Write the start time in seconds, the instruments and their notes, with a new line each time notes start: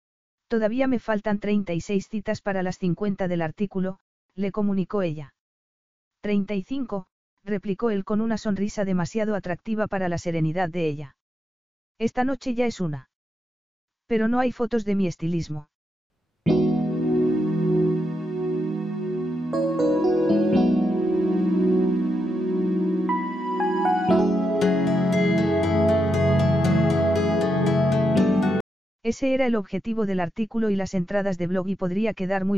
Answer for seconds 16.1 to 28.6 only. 16.46 fm electric piano E3 G#3 B3 D#4 F#4
19.53 fm electric piano E4 C#5
19.79 fm electric piano D#4 B4
20.04 fm electric piano F#4
20.29 fm electric piano G#3 E4
20.53 fm electric piano F#3 G#3 B3 D#4 F#4
23.09 fm electric piano B5
23.60 fm electric piano G#5
23.85 fm electric piano F#5
24.08 fm electric piano F#3 A3 C#4 E4 F#4 E5
24.19 fm electric piano G#4
24.61 analog synth pad F#2 C#3 E3 A3 G#4, steel-string acoustic guitar F#3 G#4
24.87 steel-string acoustic guitar E4
25.12 steel-string acoustic guitar G#4
25.38 steel-string acoustic guitar A3
25.63 steel-string acoustic guitar E4
25.88 steel-string acoustic guitar A3
26.14 steel-string acoustic guitar G#4
26.39 steel-string acoustic guitar E4
26.64 steel-string acoustic guitar F#3 G#4
26.90 steel-string acoustic guitar E4
27.15 steel-string acoustic guitar G#4
27.41 steel-string acoustic guitar A3
27.66 steel-string acoustic guitar E4
27.92 steel-string acoustic guitar A3
28.15 analog synth pad G2 D3 A3 B3 A4, fm electric piano F#3 G3 B3 D4 A4, steel-string acoustic guitar G3
28.42 steel-string acoustic guitar F#4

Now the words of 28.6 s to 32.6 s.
Ese era el objetivo del artículo y las entradas de blog y podría quedar muy